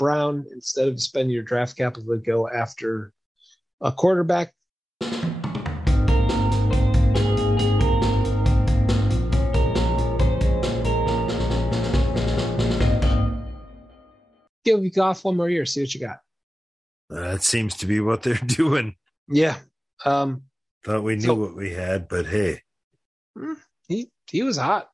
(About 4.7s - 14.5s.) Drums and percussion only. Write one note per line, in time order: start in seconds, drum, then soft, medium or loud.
5.01 snare medium
5.11 snare medium
5.23 high tom medium
5.44 mid tom medium
5.55 mid tom medium
5.66 floor tom medium
5.87 kick medium
5.87 closed hi-hat medium
6.08 kick medium
6.08 closed hi-hat medium
6.29 snare medium
6.29 closed hi-hat medium
6.51 snare soft
6.51 closed hi-hat medium
6.73 kick medium
6.73 closed hi-hat medium
6.94 kick medium
6.94 closed hi-hat medium
7.15 snare medium
7.15 closed hi-hat medium
7.37 closed hi-hat medium
7.59 closed hi-hat medium
7.80 kick medium
7.80 closed hi-hat medium
8.02 snare medium
8.02 closed hi-hat medium
8.25 closed hi-hat medium
8.46 kick medium
8.46 closed hi-hat medium
8.67 kick medium
8.67 closed hi-hat medium
8.89 snare medium
8.89 closed hi-hat medium
9.10 closed hi-hat medium
9.32 kick loud
9.32 closed hi-hat medium
9.54 kick medium
9.54 closed hi-hat medium
9.75 snare medium
9.75 closed hi-hat medium
9.98 closed hi-hat medium
10.19 kick medium
10.19 closed hi-hat medium
10.41 kick medium
10.41 closed hi-hat medium
10.63 snare medium
10.63 closed hi-hat medium
10.84 closed hi-hat medium
11.07 snare soft
11.28 snare medium
11.39 snare soft
11.50 snare medium
11.71 snare medium
11.83 snare medium
11.93 kick medium
11.93 snare medium
12.16 snare medium
12.26 snare medium
12.37 snare medium
12.59 snare loud
12.70 snare medium
12.80 kick loud
12.80 snare medium
13.02 kick loud
13.02 crash medium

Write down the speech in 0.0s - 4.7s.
Brown instead of spending your draft capital to go after a quarterback.